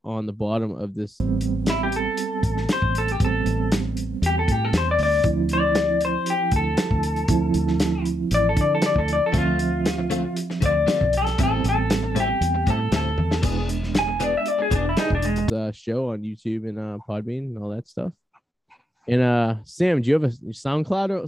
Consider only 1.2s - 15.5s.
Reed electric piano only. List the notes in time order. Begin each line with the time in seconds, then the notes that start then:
Already playing: G3 B3 C4
3.21 G3 B3 C4
5.24 F3 C4 E4
7.29 F3 C4 E4
9.33 F3 C4 E5
11.39 G3 B3 C4
13.42 G#3 B3 D4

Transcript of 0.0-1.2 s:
on the bottom of this